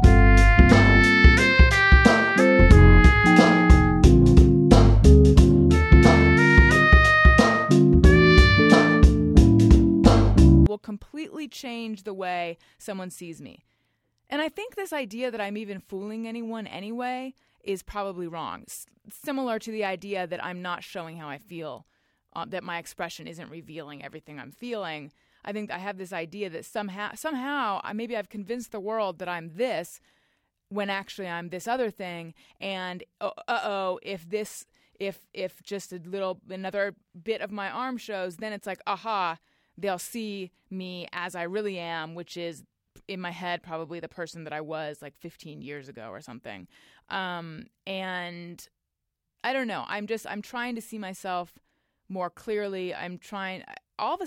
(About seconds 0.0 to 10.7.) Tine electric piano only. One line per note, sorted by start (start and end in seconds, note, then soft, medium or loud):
0.00 0.39 G3 medium
0.00 0.39 C4 medium
0.00 0.24 F#5 medium
0.04 0.40 F4 medium
0.04 0.40 A4 medium
0.58 1.49 G3 medium
0.58 1.51 A#3 medium
0.58 1.50 C4 medium
0.58 1.50 F4 medium
2.36 2.63 G3 medium
2.36 2.63 C4 medium
2.36 2.64 F4 medium
2.36 2.64 C5 medium
2.69 3.05 F3 medium
2.69 3.06 A#3 medium
2.69 3.06 D#4 medium
2.69 3.07 G#4 medium
3.24 4.03 F3 medium
3.24 4.04 A#3 medium
3.24 4.04 D#4 medium
3.24 4.04 G5 medium
4.03 4.87 D3 medium
4.03 4.87 G3 medium
4.03 4.88 C4 medium
4.03 4.88 F4 medium
5.03 5.29 D3 medium
5.03 5.30 G3 medium
5.03 5.30 C4 medium
5.03 5.31 G#4 medium
5.35 5.72 D3 medium
5.35 5.72 G3 medium
5.35 5.73 C4 medium
5.35 5.73 F4 medium
5.90 6.83 D3 medium
5.90 6.83 G3 medium
5.90 6.83 C4 medium
5.90 6.84 F4 medium
7.69 7.96 D3 medium
7.69 7.96 G3 medium
7.69 7.97 C4 medium
7.69 7.97 F4 medium
8.02 8.38 E3 medium
8.02 8.39 A3 medium
8.02 8.39 D4 medium
8.02 8.40 F#4 medium
8.57 9.36 E3 medium
8.57 9.37 A3 medium
8.57 9.37 D4 medium
8.57 9.38 A4 medium
9.35 10.20 G3 medium
9.35 10.20 A#3 medium
9.35 10.21 C#4 medium
9.35 10.21 E4 loud
10.36 10.63 G3 medium
10.36 10.63 A#3 medium
10.36 10.63 C#4 medium
10.36 10.64 E4 medium